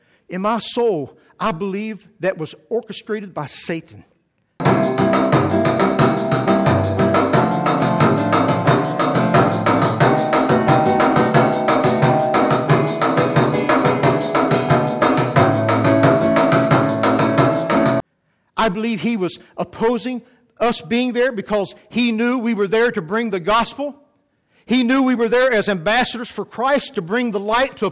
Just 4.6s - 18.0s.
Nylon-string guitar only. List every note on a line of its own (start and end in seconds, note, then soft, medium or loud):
4.66 5.29 C3 medium
4.66 4.84 G3 soft
4.66 4.85 A#3 medium
4.66 4.85 E4 medium
4.98 5.29 G3 medium
4.98 5.30 A#3 medium
4.98 5.30 E4 medium
5.32 5.96 G2 medium
5.50 5.77 G3 medium
5.50 5.78 A#3 medium
5.50 5.78 E4 medium
5.80 5.92 G3 medium
5.80 5.93 A#3 medium
5.80 5.93 E4 medium
6.00 6.63 C3 medium
6.00 6.44 G3 medium
6.00 6.44 A#3 medium
6.00 6.44 E4 medium
6.46 6.92 G3 medium
6.46 6.93 A#3 medium
6.46 6.93 E4 medium
6.65 7.29 G2 medium
6.97 7.18 G3 medium
6.97 7.18 A#3 soft
6.97 7.18 E4 medium
7.33 7.96 D3 medium
7.33 7.77 F3 medium
7.33 7.77 A3 medium
7.33 7.78 D4 medium
7.80 8.09 F3 medium
7.80 8.10 A3 medium
7.80 8.10 D4 medium
7.98 8.62 A2 medium
8.16 8.44 F3 medium
8.16 8.45 A3 medium
8.16 8.45 D4 medium
8.47 8.60 F3 medium
8.47 8.60 A3 medium
8.47 8.60 D4 medium
8.64 9.29 D3 medium
8.64 9.11 F3 medium
8.64 9.11 A3 medium
8.64 9.11 D4 medium
9.14 9.60 F3 medium
9.14 9.60 A3 medium
9.14 9.61 D4 medium
9.34 9.97 A2 medium
9.67 9.87 F3 soft
9.67 9.87 A3 medium
9.67 9.87 D4 medium
10.00 10.64 D#3 medium
10.00 10.46 A3 medium
10.00 10.46 B3 medium
10.00 10.46 F#4 medium
10.49 10.78 A3 medium
10.49 10.78 B3 medium
10.49 10.78 F#4 medium
10.67 11.31 D#3 medium
10.85 11.13 A3 medium
10.85 11.13 B3 medium
10.85 11.13 F#4 medium
11.15 11.28 A3 medium
11.15 11.28 B3 medium
11.15 11.29 F#4 medium
11.35 11.98 D#3 medium
11.35 11.66 A3 medium
11.35 11.66 B3 medium
11.35 11.66 F#4 medium
11.83 12.29 A3 medium
11.83 12.29 B3 medium
11.83 12.29 F#4 medium
12.02 12.65 D#3 medium
12.33 12.54 A3 medium
12.33 12.54 B3 medium
12.33 12.54 F#4 medium
12.68 13.32 E3 medium
12.68 13.13 B3 medium
12.68 13.13 D4 medium
12.68 13.13 G#4 medium
13.16 13.46 B3 medium
13.16 13.46 D4 medium
13.16 13.46 G#4 medium
13.34 13.98 B2 medium
13.52 13.81 B3 medium
13.52 13.81 D4 medium
13.52 13.81 G#4 medium
13.84 13.96 B3 medium
13.84 13.96 D4 medium
13.84 13.97 G#4 medium
14.02 14.66 E3 medium
14.02 14.47 B3 medium
14.02 14.47 D4 medium
14.02 14.48 G#4 medium
14.51 14.97 B3 medium
14.51 14.97 D4 medium
14.51 14.97 G#4 medium
14.69 15.33 B2 medium
15.01 15.22 B3 medium
15.01 15.22 D4 medium
15.01 15.22 G#4 medium
15.36 16.00 A2 medium
15.36 15.68 A3 medium
15.36 15.68 C#4 medium
15.36 15.68 E4 medium
15.84 16.14 A3 medium
15.84 16.14 C#4 medium
15.84 16.14 E4 medium
16.04 16.67 E3 medium
16.21 16.49 A3 medium
16.21 16.49 C#4 medium
16.21 16.49 E4 medium
16.52 16.64 A3 medium
16.52 16.65 C#4 medium
16.52 16.65 E4 medium
16.70 17.34 A2 medium
16.70 17.16 A3 medium
16.70 17.16 C#4 medium
16.70 17.16 E4 medium
17.19 17.65 A3 medium
17.19 17.65 C#4 medium
17.19 17.65 E4 medium
17.39 18.00 E3 medium
17.71 18.00 A3 medium
17.71 18.00 C#4 soft
17.71 18.00 E4 medium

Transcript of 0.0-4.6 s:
in my soul, I believe that was orchestrated by Satan.